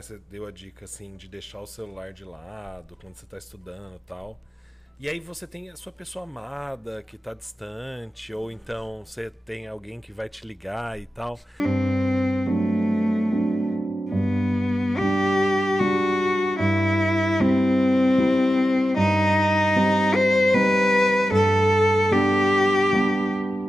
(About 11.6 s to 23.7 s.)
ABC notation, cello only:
X:1
M:3/4
L:1/8
Q:1/4=75
K:G
V:1 name="Cello"
C2 A,3 z | B,2 G2 F2 | E2 C4 | _E3 c B2 |
A2 G3 z |]